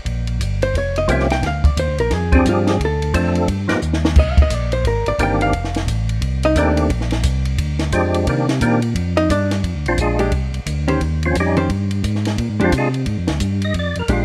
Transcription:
0.05 tonewheel organ A#1, kick, ride
0.27 ride
0.40 tonewheel organ G1, kick, hi-hat pedal, ride
0.62 hollow-body jazz guitar C5, ride
0.74 tonewheel organ F1, hollow-body jazz guitar C#5, kick, ride
0.96 hollow-body jazz guitar D#5, ride
1.08 tonewheel organ C2 F3 A#3 C4 C#4 G4, hollow-body jazz guitar E5, kick, hi-hat pedal, ride
1.20 snare
1.30 hollow-body jazz guitar G5, snare, ride
1.43 tonewheel organ D2, hollow-body jazz guitar F5, kick, snare, ride
1.64 tonewheel organ D2, hollow-body jazz guitar D5, kick, ride
1.77 tonewheel organ D#2, hollow-body jazz guitar C5, kick, hi-hat pedal, ride
1.88 tonewheel organ D2
1.98 tonewheel organ A#1, hollow-body jazz guitar A#4, ride
2.11 tonewheel organ F2, hollow-body jazz guitar G#4, kick, snare, ride
2.32 tonewheel organ F3 C4 D4 G4 G#4, hollow-body jazz guitar C4, kick, ride
2.45 tonewheel organ G2, hollow-body jazz guitar F4, kick, hi-hat pedal, ride
2.67 hollow-body jazz guitar G#4, snare, ride
2.80 tonewheel organ D2, kick, ride
2.85 hollow-body jazz guitar A4
3.02 ride
3.14 tonewheel organ F2 F3 A3 C4 D4 A4, kick, hi-hat pedal, ride
3.35 ride
3.48 tonewheel organ G2, kick, ride
3.68 tonewheel organ G2 F3 A#3 B3 D#4 G4, snare, ride
3.82 tonewheel organ D#2, hi-hat pedal
3.93 snare
4.05 snare
4.16 tonewheel organ C2, hollow-body jazz guitar D#5, kick, crash
4.31 hollow-body jazz guitar F5
4.37 tonewheel organ C2, kick, ride
4.42 hollow-body jazz guitar D#5
4.50 tonewheel organ A#1, hollow-body jazz guitar D5, kick, hi-hat pedal, ride
4.72 hollow-body jazz guitar C5, ride
4.84 tonewheel organ G#1, hollow-body jazz guitar A#4, kick, ride
5.06 tonewheel organ G#1, hollow-body jazz guitar D5, ride
5.19 tonewheel organ G1 D#3 A#3 C4 D4 G4, kick, hi-hat pedal, ride
5.23 hollow-body jazz guitar G5
5.41 hollow-body jazz guitar F5, ride
5.53 tonewheel organ F1, kick, ride
5.64 snare
5.74 snare, ride
5.87 tonewheel organ A1, kick, hi-hat pedal, ride
6.09 ride
6.21 tonewheel organ C2, kick, ride
6.43 hollow-body jazz guitar D#4 D#5, ride
6.56 tonewheel organ D#2 D#3 A3 C4 D4 G4, hollow-body jazz guitar D4 D5, kick, hi-hat pedal, ride
6.77 ride
6.90 tonewheel organ A#1, kick, ride
7.01 snare
7.11 snare, ride
7.23 tonewheel organ C2, kick, hi-hat pedal, ride
7.45 ride
7.58 tonewheel organ D2, kick, ride
7.79 snare, ride
7.92 tonewheel organ F2 F3 G#3 C4 D4 G4, kick, hi-hat pedal, ride
8.14 ride
8.27 tonewheel organ C3 D#3 A#3 C4 D4 G4, kick, ride
8.49 snare, ride
8.61 tonewheel organ A#2 D#3 A#3 C4 D4 G4, kick, hi-hat pedal, ride
8.82 ride
8.95 tonewheel organ F2, kick, ride
9.17 hollow-body jazz guitar D#4 D#5, ride
9.29 tonewheel organ G2, hollow-body jazz guitar D4 D5, kick, hi-hat pedal, ride
9.51 snare, ride
9.64 tonewheel organ F2, kick, ride
9.76 tonewheel organ D2
9.86 tonewheel organ A#1 F3 C4 D4 F4, ride
9.98 tonewheel organ A#1 G#3 D4 F4 G#4, kick, hi-hat pedal, ride
10.19 hollow-body jazz guitar G#3 D4 G4, ride
10.32 tonewheel organ C2, kick, ride
10.53 tonewheel organ C2, ride
10.66 tonewheel organ D2, kick, hi-hat pedal, ride
10.88 hollow-body jazz guitar D#3 C#4 G4 C5, ride
11.01 tonewheel organ D#2, kick, ride
11.23 tonewheel organ F3 C4 C#4 F4, ride
11.35 tonewheel organ F2, kick, hi-hat pedal, ride
11.40 tonewheel organ G3 C#4 D#4 G4
11.57 hollow-body jazz guitar D#3 C#4 G4 C5, ride
11.69 tonewheel organ G2, kick, ride
11.91 ride
12.03 tonewheel organ G#2, kick, hi-hat pedal, ride
12.15 snare
12.25 snare, ride
12.38 tonewheel organ A#2, kick, ride
12.49 tonewheel organ G#2
12.60 tonewheel organ F2 F4, hollow-body jazz guitar G#3 D4 G4, ride
12.64 tonewheel organ F3 C4 D4
12.72 tonewheel organ C3, kick, hi-hat pedal, ride
12.78 tonewheel organ G#3 D4 F4 G#4
12.94 ride
13.06 tonewheel organ G#2, kick, ride
13.18 tonewheel organ F2
13.27 tonewheel organ D2, snare, ride
13.40 tonewheel organ G2, kick, hi-hat pedal, ride
13.62 tonewheel organ D#5, ride
13.74 tonewheel organ F2, kick, ride
13.79 tonewheel organ D5
13.95 tonewheel organ F2 A#4, ride
14.08 tonewheel organ A#1, hollow-body jazz guitar G#3 D4 G4, kick, hi-hat pedal, ride
14.12 tonewheel organ F4

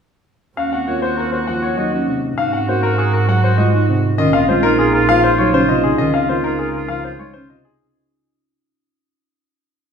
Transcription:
0.57 double bass D#2, marimba C#4, oboe F#4, grand piano F5
0.72 marimba C4, oboe F#4, grand piano F#5
0.87 grand piano A#3 C#5, marimba F4, oboe F#4
1.02 oboe F#4, grand piano C5
1.17 oboe F#4, marimba A#4, grand piano A#4
1.32 oboe F#4, grand piano C5
1.47 grand piano F3 F#5, oboe F#4
1.62 oboe F#4, grand piano C#5
1.77 grand piano F#3 D#5, marimba D#4, oboe F#4
1.93 marimba C#4, oboe F#4
2.08 grand piano C3, oboe F#4
2.38 double bass G#2, marimba D#4, oboe F#4, grand piano F5
2.53 marimba C4, oboe F#4, grand piano F#5
2.68 grand piano A#3 C5, marimba F#4, oboe F#4
2.83 oboe F#4, grand piano A#4
2.98 oboe F#4, grand piano G#4, marimba A#4
3.13 oboe F#4, grand piano A#4
3.28 grand piano F#3 F#5, oboe F#4
3.43 oboe F#4, grand piano C5
3.58 grand piano G#3 D#5, marimba F4, oboe F#4
3.73 marimba D#4, oboe F#4
3.89 grand piano C3, oboe F#4
4.18 double bass A#1, grand piano D#3 D#5, marimba C#4, oboe F4
4.33 marimba C4, oboe F4, grand piano F5
4.49 grand piano G#3 C5, marimba F4, oboe F4
4.63 marimba D#4, oboe F4, grand piano A#4
4.79 oboe F4, grand piano G#4, marimba G#4
4.93 marimba D#4, oboe F4, grand piano A#4
5.09 grand piano F3 F5, oboe F4
5.24 oboe F4, grand piano C5
5.38 grand piano F#3 C#5, marimba D#4, oboe F4
5.53 grand piano C#3 C5, marimba C#4, oboe F4
5.69 grand piano C3 D#5, marimba F4, oboe F4
5.83 marimba D#4, grand piano G#4
5.98 double bass C#2, grand piano D#3 D#5, marimba C#4, oboe F4
6.14 marimba C4, oboe F4, grand piano F5
6.29 grand piano A#3 C5, marimba F4, oboe F4
6.44 marimba D#4, oboe F4, grand piano A#4
6.59 oboe F4, grand piano G#4, marimba A#4
6.74 marimba D#4, oboe F4, grand piano A#4
6.88 grand piano F3 F5, oboe F4
7.04 oboe F4, grand piano C5
7.19 grand piano G#3 C#5, oboe F4
7.34 grand piano C#3 C5, marimba C#4, oboe F4
7.50 grand piano C3 D#5, oboe F4
7.65 marimba D#4, grand piano G#4

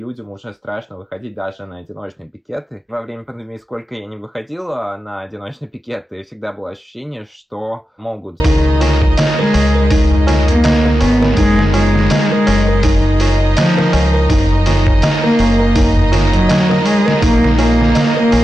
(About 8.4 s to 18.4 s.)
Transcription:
Already playing: violin section D#4 D#5
8.44 fingered electric bass C#2, music box D#4, kick, open hi-hat, tabla na
8.65 tabla na
8.80 music box F4, snare, open hi-hat, tabla na
9.02 kick
9.17 music box D#5, snare, open hi-hat, tabla na
9.37 cello G#3, music box A#4, snare, tabla na
9.54 fingered electric bass C#2, open hi-hat, tabla na
9.74 music box A#4, tabla na
9.90 music box D#4, kick, open hi-hat, tabla na
10.11 tabla na, tabla ge
10.27 music box F4, snare, open hi-hat, tabla na
10.48 cello A#3, closed hi-hat, tabla na, tabla ge
10.64 music box D#5, snare, open hi-hat, tabla na
10.85 music box A#4, snare
11.01 fingered electric bass G#1, cello B3, open hi-hat, tabla na
11.22 music box A#4, snare, tabla na
11.37 fingered electric bass F#1, cello G#3, violin section D#4 D#5, music box D#4, kick, open hi-hat, tabla na
11.58 snare, tabla na
11.74 cello G#3, music box F4, open hi-hat, tabla na
11.94 snare, tabla na
12.10 music box D#5, snare, open hi-hat, tabla na
12.31 cello G#3, music box A#4, tabla na
12.47 fingered electric bass F#1, open hi-hat, tabla na
12.68 music box A#4, tabla na
12.83 music box D#4, kick, open hi-hat, tabla na
13.04 tabla na
13.20 music box F4, open hi-hat, tabla na
13.41 tabla na
13.57 cello F3, music box D#5, snare, open hi-hat, tabla na
13.78 music box A#4, snare
13.93 fingered electric bass C#2, open hi-hat, tabla na
14.13 music box A#4, tabla na
14.30 fingered electric bass F#1, music box D#4, kick, open hi-hat, tabla na
14.51 tabla na
14.66 music box F4, snare, open hi-hat, tabla na
14.87 kick, tabla na
15.02 music box D#5, snare, open hi-hat, tabla na
15.24 cello A#3, music box A#4, snare, tabla na
15.39 fingered electric bass F#1, open hi-hat, tabla na
15.60 music box A#4, tabla na
15.75 music box D#4, kick, open hi-hat, tabla na
15.97 tabla na, tabla ge
16.12 music box F4, snare, open hi-hat, tabla na
16.32 cello F#3, closed hi-hat, tabla na, tabla ge
16.49 music box D#5, snare, open hi-hat, tabla na
16.70 music box A#4, snare
16.86 cello G#3, open hi-hat, tabla na
17.06 music box A#4, snare, tabla na
17.22 fingered electric bass A#1, cello A#3, music box D#4, kick, open hi-hat, tabla na
17.43 snare, tabla na
17.58 cello A#3, music box F4, open hi-hat, tabla na
17.80 snare, tabla na
17.95 music box D#5, snare, open hi-hat, tabla na
18.17 cello A#3, music box A#4, tabla na
18.32 fingered electric bass A#1, open hi-hat, tabla na

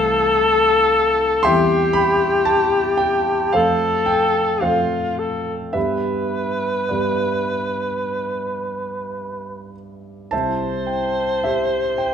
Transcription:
Already playing: grand piano C2 E3 A3 C4 A4 C5 F5, alto saxophone A4
1.43 grand piano E2 E3 G3 C4 E5 G5 C6, alto saxophone G4
1.93 grand piano B5
2.45 grand piano A5
2.97 grand piano G5
3.53 grand piano F2 A3 C4 A4 C5 F5, alto saxophone A4
4.06 grand piano G5
4.61 grand piano F2 A3 C4 A4 C5 F5, alto saxophone F4
5.19 alto saxophone A4
5.73 grand piano G2 G3 B3 D4 G4 B4 E5, alto saxophone B4
6.89 grand piano G2 G3 B3 D4 G4 B4 D5
10.31 grand piano C2 G3 C4 E4 C5 E5 A5, alto saxophone C5
10.87 grand piano G5
11.44 grand piano G4 C5 E5
11.98 grand piano G5

